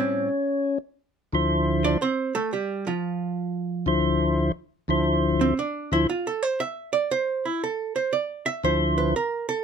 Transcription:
0.00 0.27 A2 medium
0.00 0.27 G3 soft
0.00 0.28 C4 medium
0.00 0.28 C#4 medium
0.00 0.78 C#4 medium
1.33 1.97 D2 medium
1.33 1.97 D3 medium
1.33 1.97 F3 medium
1.33 1.98 E4 medium
1.33 1.98 C5 medium
1.84 2.01 D4 medium
1.84 2.00 D5 medium
2.02 2.35 C4 medium
2.02 2.34 C5 medium
2.35 2.51 A3 medium
2.35 2.51 A4 medium
2.53 2.85 G3 medium
2.53 2.85 G4 medium
2.87 4.01 F3 medium
2.87 4.01 F4 medium
3.86 4.51 D2 medium
3.86 4.51 D3 medium
3.86 4.52 F3 medium
3.86 4.52 E4 medium
3.86 4.52 C5 medium
4.88 5.53 D2 medium
4.88 5.54 D3 medium
4.88 5.54 F3 medium
4.88 5.54 E4 medium
4.88 5.54 C5 medium
5.41 5.57 C4 medium
5.59 5.91 D4 medium
5.92 6.07 D2 medium
5.92 6.07 D3 medium
5.92 6.07 F3 medium
5.92 6.07 E4 medium
5.92 6.08 E4 medium
5.92 6.07 C5 medium
6.10 6.25 F4 medium
6.27 6.43 A4 medium
6.43 6.59 C5 medium
6.60 6.92 E5 medium
6.93 7.09 D5 medium
7.11 7.44 C5 medium
7.45 7.61 E4 medium
7.64 7.95 A4 medium
7.96 8.12 C5 medium
8.13 8.45 D5 medium
8.46 8.62 E5 medium
8.64 9.14 D2 medium
8.64 9.14 D3 medium
8.64 9.15 F3 soft
8.64 9.15 E4 medium
8.64 8.97 C5 medium
8.64 9.15 C5 medium
8.98 9.14 B4 medium
9.16 9.48 A#4 medium
9.49 9.63 A4 medium

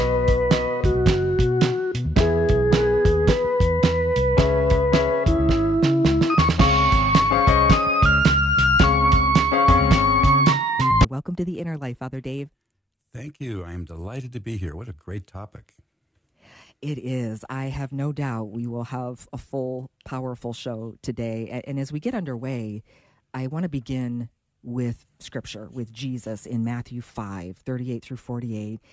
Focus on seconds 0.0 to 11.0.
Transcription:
0.00 0.64 B1 loud
0.00 0.80 B2 medium
0.00 0.35 B3 medium
0.00 0.35 F#4 medium
0.00 0.80 B4 loud
0.00 0.35 D#5 medium
0.28 kick medium
0.28 closed hi-hat medium
0.50 1.26 B3 medium
0.50 1.26 F#4 medium
0.50 1.26 D#5 medium
0.50 snare loud
0.50 closed hi-hat medium
0.83 0.93 C#2 medium
0.83 1.91 F#4 medium
0.83 kick medium
0.83 closed hi-hat medium
0.94 1.03 B1 medium
1.06 1.33 F#1 medium
1.06 kick medium
1.06 snare loud
1.06 closed hi-hat medium
1.38 1.70 B2 loud
1.38 kick medium
1.38 closed hi-hat medium
1.61 snare loud
1.61 closed hi-hat medium
1.94 2.04 B2 medium
1.94 closed hi-hat medium
2.05 2.14 D#2 medium
2.16 2.43 E2 loud
2.16 3.01 E3 medium
2.16 2.56 B3 medium
2.16 2.57 G#4 medium
2.16 2.57 E5 medium
2.16 kick loud
2.16 snare loud
2.16 closed hi-hat medium
2.20 3.33 G#4 loud
2.49 2.95 B1 medium
2.49 kick medium
2.49 closed hi-hat medium
2.71 3.47 B3 medium
2.71 3.47 G#4 medium
2.71 2.80 A#4 medium
2.71 snare loud
2.71 closed hi-hat medium
2.79 3.51 B4 medium
3.05 3.23 D#2 medium
3.05 kick loud
3.05 closed hi-hat medium
3.27 5.24 B4 loud
3.27 kick medium
3.27 snare loud
3.27 closed hi-hat medium
3.44 muted fingered electric bass stroke soft
3.60 3.79 E2 medium
3.60 kick medium
3.60 closed hi-hat medium
3.83 4.10 E2 medium
3.83 snare loud
3.83 closed hi-hat medium
4.16 4.34 C2 loud
4.16 closed hi-hat medium
4.37 5.07 C#2 medium
4.37 5.23 C#3 medium
4.37 4.77 C#4 medium
4.37 4.78 G#4 medium
4.37 4.78 E5 loud
4.37 kick loud
4.37 snare loud
4.37 closed hi-hat medium
4.70 kick medium
4.70 closed hi-hat medium
4.92 5.68 C#4 medium
4.92 5.69 G#4 medium
4.92 5.69 E5 medium
4.92 snare loud
4.92 closed hi-hat medium
5.26 5.36 D#2 medium
5.26 6.34 E4 medium
5.26 kick medium
5.26 closed hi-hat medium
5.38 5.47 C#2 medium
5.49 5.76 G#1 medium
5.49 kick medium
5.49 snare medium
5.83 6.01 C#3 medium
5.83 snare medium
6.04 6.18 C#2 medium
6.04 snare medium
6.21 snare medium
6.30 6.38 D#6 medium
6.37 6.47 D#2 medium
6.37 6.48 C#6 medium
6.37 snare loud
6.48 6.57 E2 medium
6.48 snare medium
6.58 6.86 C#2 loud
6.58 7.44 C#3 medium
6.58 7.06 C4 medium
6.58 7.06 C#4 medium
6.58 7.06 G#4 medium
6.58 7.07 F5 medium
6.58 7.74 C#6 loud
6.58 kick loud
6.58 snare loud
6.58 crash loud
6.92 7.37 G#1 medium
6.92 kick loud
6.92 closed hi-hat medium
7.15 snare loud
7.15 closed hi-hat medium
7.31 7.42 C#4 medium
7.31 7.42 G#4 medium
7.31 7.42 C5 medium
7.31 7.43 F5 loud
7.46 7.66 C2 loud
7.46 8.16 C#4 medium
7.46 8.16 G#4 medium
7.46 8.16 C5 medium
7.46 8.17 D#5 loud
7.46 kick loud
7.46 closed hi-hat medium
7.70 8.05 D#6 loud
7.70 kick medium
7.70 snare loud
7.70 closed hi-hat medium
7.86 muted fingered electric bass stroke soft
8.02 8.21 C#2 loud
8.02 8.84 F6 loud
8.02 kick medium
8.02 closed hi-hat medium
8.24 8.52 C#2 medium
8.24 snare loud
8.24 closed hi-hat loud
8.57 8.76 C2 loud
8.57 snare soft
8.57 closed hi-hat medium
8.79 9.48 C#2 loud
8.79 9.65 C#3 medium
8.79 9.27 C4 medium
8.79 9.27 C#4 medium
8.79 9.27 G#4 medium
8.79 9.28 F5 medium
8.79 kick loud
8.79 snare loud
8.79 closed hi-hat loud
8.84 10.52 C#6 loud
9.12 kick medium
9.12 closed hi-hat medium
9.35 snare loud
9.35 closed hi-hat medium
9.52 9.62 C#4 medium
9.52 9.63 G#4 medium
9.52 9.63 C5 medium
9.52 9.63 F5 loud
9.68 9.77 F2 loud
9.68 10.37 C4 medium
9.68 10.37 C#4 loud
9.68 10.37 G#4 medium
9.68 10.37 F5 loud
9.68 kick loud
9.68 closed hi-hat medium
9.79 9.88 C#2 medium
9.91 10.17 G#1 loud
9.91 kick medium
9.91 snare loud
9.91 closed hi-hat medium
10.23 10.55 C#3 loud
10.23 kick medium
10.23 closed hi-hat medium
10.46 10.81 A#5 loud
10.46 snare loud
10.46 closed hi-hat medium
10.79 10.88 C3 loud
10.79 11.03 C6 medium
10.79 snare soft
10.79 closed hi-hat medium
10.90 10.99 A1 loud
11.01 11.05 A#2 medium
11.01 11.05 C#4 medium
11.01 11.05 G#4 medium
11.01 kick loud
11.01 snare loud
11.01 closed hi-hat loud

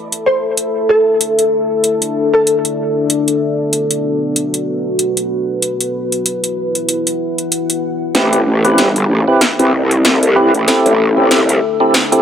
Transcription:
0.00 4.12 A4 medium
0.00 3.10 E5 medium
0.00 1.59 B5 medium
0.12 closed hi-hat soft
0.26 0.52 C5 medium
0.57 4.12 D4 medium
0.57 closed hi-hat medium
0.89 1.39 A4 medium
1.21 closed hi-hat medium
1.39 closed hi-hat soft
1.84 closed hi-hat medium
2.02 closed hi-hat soft
2.33 2.79 A4 medium
2.47 closed hi-hat medium
2.65 closed hi-hat soft
3.10 6.64 B3 medium
3.10 closed hi-hat medium
3.17 6.65 F#4 medium
3.28 closed hi-hat soft
3.73 closed hi-hat medium
3.91 closed hi-hat soft
4.08 9.17 B4 medium
4.36 closed hi-hat medium
4.54 closed hi-hat soft
4.99 closed hi-hat medium
5.17 closed hi-hat soft
5.62 9.17 E4 medium
5.62 closed hi-hat medium
5.81 closed hi-hat soft
6.12 closed hi-hat soft
6.26 closed hi-hat medium
6.44 closed hi-hat soft
6.49 9.14 F#5 medium
6.75 closed hi-hat soft
6.89 closed hi-hat medium
7.07 closed hi-hat soft
7.38 closed hi-hat soft
7.52 closed hi-hat medium
7.70 closed hi-hat soft
8.15 8.44 A1 medium
8.15 8.41 C4 medium
8.15 8.41 E4 medium
8.15 8.41 G4 medium
8.15 12.21 A4 medium
8.15 8.41 B4 medium
8.15 snare soft
8.15 closed hi-hat medium
8.33 closed hi-hat medium
8.46 8.76 A1 loud
8.51 12.21 E5 medium
8.64 8.89 C4 medium
8.64 8.89 E4 medium
8.64 8.89 G4 medium
8.64 8.89 B4 medium
8.64 closed hi-hat soft
8.78 9.07 G1 medium
8.78 snare soft
8.78 closed hi-hat medium
8.84 11.70 B5 medium
8.96 closed hi-hat soft
9.09 9.25 A1 medium
9.28 9.41 C4 medium
9.28 9.41 E4 medium
9.28 9.41 G4 medium
9.28 9.41 B4 medium
9.41 snare soft
9.41 closed hi-hat medium
9.59 10.51 C2 medium
9.59 9.73 C4 medium
9.59 9.73 E4 medium
9.59 9.73 G4 medium
9.59 9.73 B4 loud
9.59 closed hi-hat soft
9.91 closed hi-hat soft
10.05 snare medium
10.05 closed hi-hat medium
10.23 closed hi-hat soft
10.36 10.54 C4 medium
10.36 10.54 E4 medium
10.36 10.54 G4 medium
10.36 10.54 B4 loud
10.54 10.65 A1 medium
10.54 closed hi-hat soft
10.67 10.94 C4 medium
10.67 12.21 D4 medium
10.67 10.94 E4 medium
10.67 10.94 G4 medium
10.67 10.94 A4 medium
10.67 snare medium
10.67 closed hi-hat medium
10.86 11.29 A1 medium
10.86 closed hi-hat medium
11.17 11.41 C4 medium
11.17 11.41 E4 medium
11.17 11.41 G4 medium
11.17 11.41 A4 medium
11.30 11.60 C2 medium
11.30 snare medium
11.30 closed hi-hat medium
11.49 closed hi-hat medium
11.80 11.94 C4 medium
11.80 11.94 E4 medium
11.80 11.94 G4 medium
11.80 11.94 A4 medium
11.94 snare medium
11.94 closed hi-hat medium
12.12 12.21 C4 medium
12.12 12.21 E4 medium
12.12 12.21 G4 medium
12.12 12.21 A4 loud
12.12 closed hi-hat medium

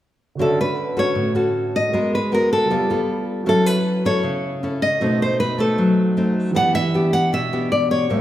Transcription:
0.35 1.88 D3 soft
0.35 1.14 D3 medium
0.35 0.93 C#4 soft
0.35 1.89 F#4 soft
0.35 1.90 A4 soft
0.40 0.94 F#4 soft
0.40 0.94 A4 medium
0.40 0.58 A4 medium
0.40 1.90 C#5 soft
0.40 1.91 E5 soft
0.61 0.99 B4 medium
0.97 1.32 C#4 medium
0.97 1.32 F#4 medium
0.97 1.32 A4 medium
0.97 1.71 C#5 medium
1.15 1.90 A2 medium
1.35 1.90 C#4 soft
1.35 1.90 F#4 medium
1.35 1.90 A4 medium
1.76 2.14 D#5 medium
1.89 2.66 G#3 soft
1.89 2.67 F#4 soft
1.89 2.68 A#4 soft
1.93 2.68 G#3 medium
1.93 2.18 B3 soft
1.93 2.18 F#4 soft
1.93 2.18 A#4 soft
1.93 2.69 D#5 soft
2.15 2.33 B4 medium
2.32 2.69 B3 medium
2.32 2.69 F#4 soft
2.32 2.69 A#4 soft
2.32 2.52 A#4 medium
2.53 3.25 A4 medium
2.66 3.43 G3 soft
2.66 3.44 F4 soft
2.66 3.44 A4 soft
2.70 3.45 G3 medium
2.70 2.86 B3 medium
2.70 2.86 F4 soft
2.70 2.86 A4 medium
2.70 3.45 B4 soft
2.70 3.46 D5 soft
2.90 3.44 B3 soft
2.90 3.44 F4 soft
2.90 3.44 A4 medium
3.44 4.21 F#3 medium
3.44 4.01 C#4 medium
3.44 4.01 E4 medium
3.44 4.96 F#4 soft
3.44 4.97 A4 soft
3.44 4.01 A4 soft
3.44 4.98 C#5 soft
3.49 3.66 A4 medium
3.49 4.99 E5 soft
3.66 4.06 B4 medium
4.05 4.59 C#4 soft
4.05 4.60 E4 soft
4.05 4.60 A4 medium
4.05 4.82 C#5 medium
4.24 4.99 C#3 medium
4.63 4.88 C#4 soft
4.63 4.88 E4 soft
4.63 4.88 A4 medium
4.82 5.22 D#5 medium
5.00 5.76 B2 medium
5.00 5.56 A3 soft
5.00 5.56 C4 soft
5.00 5.56 D#4 medium
5.00 6.51 F#4 soft
5.00 6.52 A4 soft
5.00 6.53 C5 soft
5.04 6.54 D#5 soft
5.22 5.39 C5 medium
5.40 5.60 B4 medium
5.58 6.13 A3 soft
5.58 6.14 C4 soft
5.58 6.14 D#4 medium
5.58 6.33 A4 medium
5.78 6.53 F#3 medium
6.17 6.52 A3 soft
6.17 6.53 C4 soft
6.17 6.52 D#4 soft
6.51 8.04 E3 soft
6.51 7.30 E3 medium
6.51 6.80 B3 soft
6.51 6.80 D4 soft
6.51 8.05 G4 soft
6.51 8.06 B4 soft
6.56 6.80 G4 soft
6.56 8.07 D5 soft
6.56 6.74 F#5 medium
6.56 8.08 F#5 soft
6.75 7.13 E5 medium
6.94 7.49 B3 soft
6.94 7.49 D4 soft
6.94 7.49 G4 medium
7.13 7.33 F#5 medium
7.33 8.08 B2 medium
7.33 7.71 E5 medium
7.53 8.07 B3 medium
7.53 8.07 D4 soft
7.53 8.07 G4 medium
7.72 7.91 D5 medium
7.91 8.21 C#5 medium
8.09 8.21 A2 medium
8.09 8.21 G3 soft
8.09 8.21 A#3 soft
8.09 8.21 C#4 medium
8.09 8.21 G4 soft
8.09 8.21 A#4 soft
8.09 8.21 C#5 soft
8.13 8.21 E5 soft

